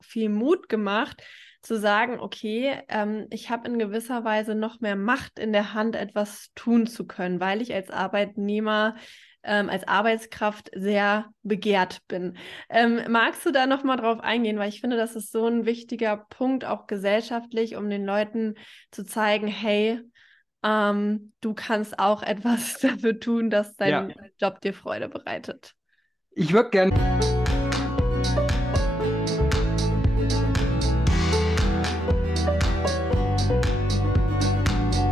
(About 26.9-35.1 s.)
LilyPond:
<<
  \new Staff \with { instrumentName = "Upright piano" } { \time 4/4 \key e \dorian \tempo 4 = 117 r8 a'4. b'8. d''8. cis''8 | a'8. a'2 r4 r16 | r8 a'4. b'8. d''8. cis''8 | b'8. b'2 r4 r16 | }
  \new Staff \with { instrumentName = "Steel-string acoustic guitar" } { \time 4/4 \key e \dorian <b, fis b cis' fis'>8 <fis b cis' fis'>8 <b, fis b cis' fis'>8 <fis b cis' fis'>16 <b cis' fis'>8 <b cis' fis'>16 <fis b cis' fis'>16 <b cis' fis'>16 <b, fis b cis' fis'>8 <e a cis' a'>8 | <a, e a cis' a'>8 <e a cis' a'>8 <a, e a cis' a'>8 <e a cis' a'>16 <a cis' a'>8 <a cis' a'>16 <e a cis' a'>16 <a cis' a'>16 <a, e a cis' a'>8 <e a cis' a'>8 | <e, b, e g b g'>8 <e g b g'>8 <e, b, e g b g'>8 <e g b g'>16 <e g b g'>8 <e g b g'>16 <e g b g'>16 <e g b g'>16 <e, b, e g b g'>8 <e g b g'>8 | <g b d' fis'>8 <g b d' fis'>8 <g b d' fis'>8 <g b d' fis'>16 <b d' fis'>8 <b d' fis'>16 <g b d' fis'>16 <b d' fis'>16 <g b d' fis'>8 <g b d' fis'>8 | }
  \new Staff \with { instrumentName = "Nylon-string guitar" } { \clef bass \time 4/4 \key e \dorian fis8 b8 fis8 b8 fis4 b8 e8 | e8 a8 e8 a8 e8 cis'8 a8 e8 | g8 b4 b8 g8 e'8 b8 g8 | fis8 b8 fis8 b8 fis8 d'8 b8 fis8 | }
  \new Staff \with { instrumentName = "Fingered electric bass" } { \clef bass \time 4/4 \key e \dorian b,,2 b,,4. a,,8~ | a,,8 r16 cis,16 a,,4 a,,4 b,,8 b,,8 | e,2 e,2 | g,,8. b,,16 g,,4 g,,4 a,,8 fis,,8 | }
  \new DrumStaff \with { instrumentName = "Drums" } \drummode { \time 4/4 bd8 tamb8 <hc bd>8 <hc tamb>8 bd8 tamb8 <hc bd>8 <bd tamb>8 | r8 tamb8 <hc bd>8 tamb8 bd8 tamb8 <hc bd>8 tamb8 | <cymc bd>8 tamb8 <hc bd>8 <hc tamb>8 bd8 tamb8 <hc bd>8 tamb8 | bd8 tamb8 <hc bd>8 tamb8 bd8 tamb8 <hc bd>8 tamb8 | }
>>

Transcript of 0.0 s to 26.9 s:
viel Mut gemacht, zu sagen, okay, ähm, ich habe in gewisser Weise noch mehr Macht in der Hand, etwas tun zu können, weil ich als Arbeitnehmer ähm, als Arbeitskraft sehr begehrt bin. Ähm, magst du da noch mal drauf eingehen, weil ich finde, das ist so ein wichtiger Punkt auch gesellschaftlich, um den Leuten zu zeigen, hey, ähm, du kannst auch etwas dafür tun, dass dein ja. Job dir Freude bereitet. Ich würde gerne